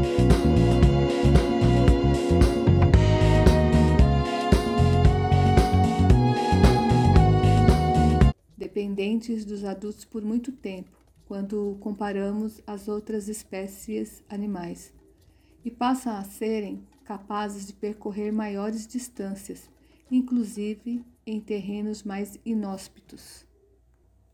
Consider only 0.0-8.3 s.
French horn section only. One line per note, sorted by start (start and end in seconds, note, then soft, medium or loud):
0.00 2.90 C#3 medium
0.00 2.90 G#3 medium
0.00 2.90 B3 medium
0.00 2.90 F4 medium
2.92 3.98 D#3 medium
2.92 3.97 G#3 medium
2.92 5.02 B3 medium
2.92 3.98 F#4 medium
3.98 5.03 C#3 medium
3.98 5.03 G#3 medium
3.98 6.08 G#4 medium
5.04 6.09 C#3 medium
5.04 6.09 F#3 medium
5.04 7.13 A#3 medium
6.10 8.19 D#3 medium
6.10 8.32 B3 medium
6.10 7.15 F#4 medium
7.16 8.32 G#3 medium
7.16 8.20 F#4 medium
8.22 8.32 C#3 medium
8.22 8.32 G#4 medium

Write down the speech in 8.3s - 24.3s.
dependentes dos adultos por muito tempo, quando comparamos as outras espécies animais, e passam a serem capazes de percorrer maiores distâncias, inclusive em terrenos mais inóspitos.